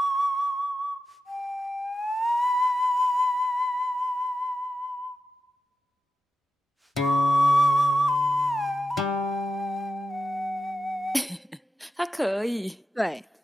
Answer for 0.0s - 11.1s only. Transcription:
0.00 0.94 C#6 medium
1.27 1.84 G5 medium
1.84 2.06 G#5 medium
2.06 2.28 A5 medium
2.28 2.50 A#5 medium
2.50 5.07 B5 medium
6.96 8.98 C#3 soft
7.01 8.10 C#6 medium
8.08 8.64 B5 medium
8.64 8.92 G5 medium
8.90 9.01 B5 soft
8.97 11.15 G3 soft
8.97 10.12 G5 medium
10.10 11.15 F#5 medium

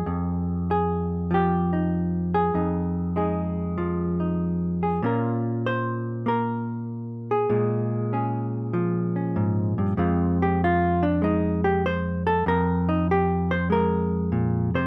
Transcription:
0.00 1.30 F3 medium
0.00 2.53 G#3 soft
0.00 0.71 G#4 soft
0.06 2.53 F2 medium
0.71 1.31 G#4 medium
1.31 2.58 F3 medium
1.31 2.34 G4 medium
1.73 2.51 D#4 soft
2.34 3.16 G#4 medium
2.54 5.01 F2 medium
2.54 3.16 D#4 soft
3.16 5.04 G#3 soft
3.16 4.19 D#4 soft
3.16 4.82 G#4 soft
3.78 5.03 F3 medium
4.20 4.99 D#4 soft
4.83 5.05 G#4 soft
5.02 7.48 A#2 medium
5.02 6.26 A#3 soft
5.02 7.48 C#4 soft
5.02 7.31 F4 soft
5.02 5.66 A#4 soft
5.66 6.27 C5 medium
6.26 7.47 A#3 medium
6.26 7.30 A#4 medium
7.31 8.12 G#4 medium
7.50 9.97 A#2 medium
7.50 9.81 G#3 soft
8.13 9.15 C#4 soft
8.13 10.45 G#4 soft
8.73 9.97 F3 medium
9.16 9.95 C#4 soft
9.36 9.77 G#2 medium
9.78 9.97 G2 medium
9.97 12.45 F2 medium
9.97 11.21 G#3 soft
9.97 11.02 C4 soft
9.97 10.42 F4 soft
10.42 10.60 G4 medium
10.64 11.03 F4 medium
11.03 11.22 D4 medium
11.22 12.51 G#3 medium
11.22 11.64 D#4 medium
11.64 11.83 G4 medium
11.86 12.26 C5 loud
12.27 12.46 A4 loud
12.46 14.86 F2 medium
12.46 12.88 A#4 medium
12.89 13.08 D#4 medium
13.11 13.51 G4 medium
13.51 13.70 C5 medium
13.70 14.86 G#3 medium
13.70 14.74 A#4 medium
14.32 14.73 A#2 medium
14.74 14.86 C3 medium
14.74 14.86 C5 medium

